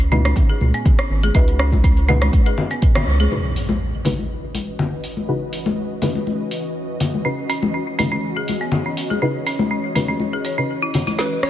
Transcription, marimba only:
0.12 C#4
0.25 C#4
0.49 G#4
0.74 B3
0.99 C#4
1.23 G#4
1.35 C#4
1.59 C#4
1.84 C#4
2.09 C#4
2.22 C#4
2.46 G#4
2.71 B3
2.96 C#4
3.20 G#4
7.25 C#4
7.49 C#4
7.74 C#4
7.99 C#4
8.12 C#4
8.37 G#4
8.61 B3
8.86 C#4
9.10 G#4
9.22 C#4
9.46 C#4
9.71 C#4
9.96 C#4
10.09 C#4
10.33 G#4
10.45 C#5
10.58 C#4
10.82 E4
11.07 E4
11.19 C#4
11.43 C#4

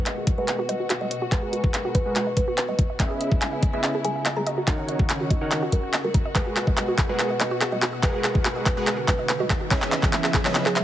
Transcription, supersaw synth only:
Already playing: G#3 G#4 A#4 B4 F#5
0.38 G#3 G#4 A#4 B4 F#5
1.32 G#3 G#4 A#4 B4 F#5
2.06 G#3 G#4 A#4 B4 F#5
3.00 C#4 G#4 B4 D#5 E5
3.73 C#4 G#4 B4 D#5 E5
4.67 D#3 D#4 A#4 C#5 F#5
5.41 D#3 D#4 A#4 C#5 F#5
6.35 G#3 G#4 A#4 B4 F#5
7.09 G#3 G#4 A#4 B4 F#5
8.03 G#3 G#4 A#4 B4 F#5
8.77 G#3 G#4 A#4 B4 F#5
9.71 C#4 G#4 B4 D#5 E5
10.45 C#4 G#4 B4 D#5 E5

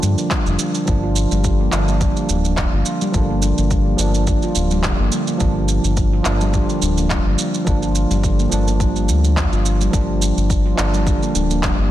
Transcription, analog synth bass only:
0.03 G2
0.47 F1
0.88 G1
1.31 G1
1.72 G1
2.29 D1
2.73 G1
3.14 G1
3.58 G1
3.99 G1
4.55 D1
4.99 G1
5.40 G1
5.84 G1
6.25 G1
6.82 D1
7.26 G1
7.67 G1
8.10 G1
8.52 G1
9.08 D2
9.52 G1
9.93 G1
10.37 G1
10.78 G1
11.35 D1
11.78 G1

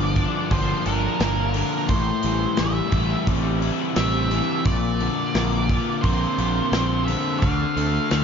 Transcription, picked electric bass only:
Already playing: G1
0.51 G1
0.86 G1
1.20 G1
1.89 A1
2.24 A1
2.59 A1
2.93 A1
3.27 A1
3.97 A1
4.66 A#1
5.35 A#1
6.04 A#1
6.38 A#1
6.72 A#1
7.43 D2
7.77 D2
8.12 D2

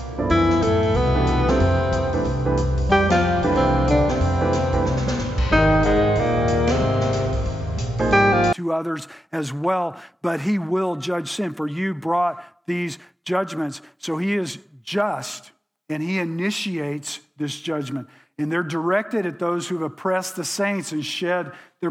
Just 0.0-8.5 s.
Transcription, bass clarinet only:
0.30 E3
0.63 A2
0.96 B2
1.48 C3
2.89 G3
3.09 F3
3.55 C3
3.88 D3
4.08 C3
5.51 D#3
5.84 G#2
6.18 A#2
6.70 C3
8.12 G3
8.32 F3

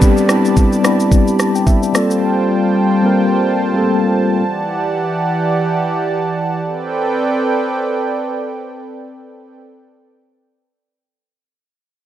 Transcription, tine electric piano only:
Already playing: C4 D4 B4
0.00 G3 B3 C4 D4 G4
0.28 G3 B3 C4 D4 E4
0.83 G3 B3 C4 D4 E4
1.39 A5
1.55 G5
1.67 E5
1.83 D5
1.93 G3 A#3 C4 F4 A4
3.02 G3 A#3 C4 F4 A#4
3.74 G3 A3 C4 F4 A4
3.81 A#3

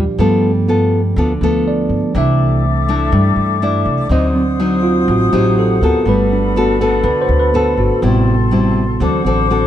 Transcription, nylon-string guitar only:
Already playing: A#2
0.19 G3 B3 F4 A4
0.68 B3 F4 A4
1.18 D3 B3 F4 A4
1.43 B3 F4 A4
2.15 C3 A3 D4 E4
2.89 A3 D4 E4
3.13 G3
3.62 A3 D4 E4
4.10 D3 F#3 C4 D#4
4.60 F#3 C4 D#4
5.09 A2
5.33 F#3 C4 D#4
5.83 B3 F#4 A4
6.07 G3
6.56 B3 F#4 A4
6.81 B3 F#4 A4
7.05 D3
7.54 B3 F#4 A4
8.02 A2 G3 C4 E4
8.51 G3 C4 E4
9.01 D3 C4 F#4 A4
9.26 C4 F#4 A4
9.50 C4 F#4 A4

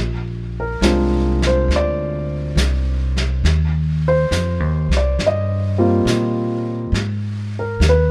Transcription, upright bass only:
Already playing: A#1
0.81 C2
1.68 D2
2.55 C2
3.44 D#2
4.31 F2
4.60 D#2
4.89 C2
5.19 G2
6.05 A#2
6.92 G#2
7.80 D#2

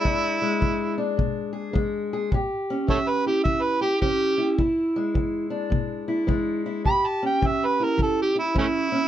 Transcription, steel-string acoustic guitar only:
Already playing: G#3
0.04 E2 D4
0.42 G#3
0.60 E3
0.98 D4
1.17 B2
1.53 G#4
1.73 E3 G#3
2.13 G#4
2.32 A2 G4
2.70 C#4
2.88 E3
3.26 E4
3.45 E3
3.81 G4
4.02 E3 C#4
4.38 E4
4.58 E2 E4
4.96 G#3
5.14 E3
5.50 D4
5.70 B2
6.08 E4
6.27 E3 G#3
6.66 E4
6.84 A2 G4
7.23 C#4
7.42 E3
7.80 E4
7.97 E3
8.35 E4
8.55 E3 C#4
8.92 C#4

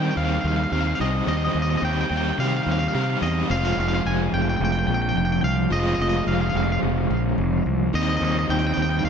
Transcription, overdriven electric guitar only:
Already playing: D#3 G3 C4 G4
0.16 D#3 G3 C4 G4
0.71 D#3 G3 C4 G4
0.99 D#3 G3 C4 G4
1.27 D#3 G3 C4 G4
1.83 D#3 G3 C4 G4
2.11 D#3 G3 C4 G4
2.38 D#3 G3 C4 G4
2.94 D#3 G3 C4 G4
3.22 D#3 G3 C4 G4
3.49 F3 G#3 C4 F4
5.70 F3 G#3 C4 F4
7.93 D#3 G3 C4 G4

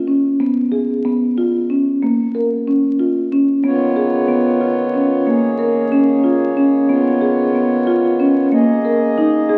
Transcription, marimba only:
0.08 C#4
0.40 B3
0.72 G#4
1.05 B3
1.38 F4
1.70 C#4
2.02 A#3
2.35 A#4
2.68 C#4
2.99 F4
3.32 C#4
3.64 B3
3.96 G#4
4.28 B3
4.61 F4
4.94 C#4
5.27 A#3
5.59 A#4
5.92 C#4
6.24 F4
6.57 C#4
6.89 B3
7.21 G#4
7.55 B3
7.87 F4
8.20 C#4
8.52 A#3
8.85 A#4
9.18 D#4
9.49 G#4

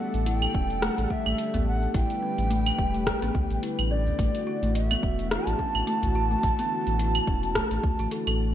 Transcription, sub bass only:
0.14 A1
0.54 E1
0.98 A1
1.26 A1
1.54 A1
1.95 A1
2.38 A1
2.78 E1
3.22 A1
3.51 A1
3.79 A1
4.19 A1
4.63 A1
5.03 E1
5.47 A1
5.75 A1
6.03 A1
6.43 A1
6.87 A1
7.27 E1
7.71 A1
7.99 A1
8.27 A1

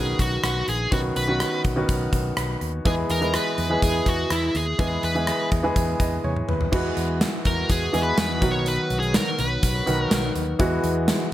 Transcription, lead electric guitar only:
Already playing: G#4
0.20 F#4
0.44 F#4
0.68 G#4
0.93 F#4
1.17 B4
2.87 G#4
3.11 A#4
3.35 B4
3.84 G#4
4.08 F#4
4.32 E4
4.56 G#4
4.80 G#4
5.04 B4
7.47 A#4
7.71 G#4
8.03 B4
8.19 B4
8.51 C#5
8.67 B4
9.00 G#4
9.16 A#4
9.40 B4
10.02 A#4

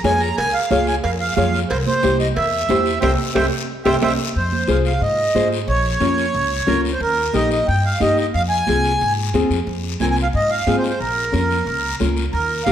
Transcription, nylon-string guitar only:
0.04 F4 G#4 C#5
0.70 F4 G#4 C#5
1.37 F4 G#4 C#5
2.03 E4 G4 C5
2.69 E4 G4 C5
3.02 G4 A#4 C5
3.35 G4 A#4 C5
3.85 G4 A#4 C5
4.02 G4 A#4 C5
4.68 F4 G#4 C5
5.35 F4 G#4 C5
6.00 C#4 F4 A#4
6.67 C#4 F4 A#4
7.34 D#4 G4 A#4
8.00 D#4 G4 A#4
8.68 C4 F4 G#4
9.34 C4 F4 G#4
10.01 C4 F4 A#4
10.67 C4 F4 G#4
11.32 C#4 F4 A#4
12.00 C#4 F4 A#4
12.66 D#4 G4 A#4

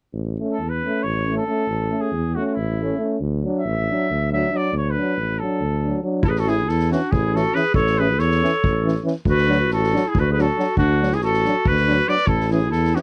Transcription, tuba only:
0.13 A1
0.59 E2
1.04 A1
1.67 A1
2.11 E2
2.57 A1
3.20 D2
3.65 A1
4.10 D2
4.72 D2
5.16 A1
5.60 D2
6.23 A1
6.68 E2
7.11 A1
7.74 A1
8.18 E2
8.63 A1
9.25 D2
9.71 A1
10.15 D2
10.77 D2
11.22 A1
11.67 D2
12.27 A1
12.71 E2

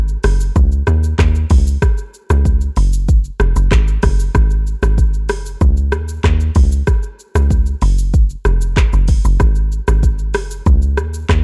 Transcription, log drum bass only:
Already playing: G#1
0.24 F#1
0.56 C#2
0.87 D#2
1.19 D#2
1.51 C#2
2.30 C#2
2.77 F#1
3.40 F1
3.56 F#1
3.71 G#1
4.03 F#1
4.35 G#1
4.83 G#1
5.30 F#1
5.61 C#2
5.93 D#2
6.24 D#2
6.56 C#2
7.35 C#2
7.82 F#1
8.45 F1
8.93 F#1
9.25 F#1
9.40 G#1
9.88 G#1
10.35 F#1
10.66 C#2
10.98 D#2
11.29 D#2

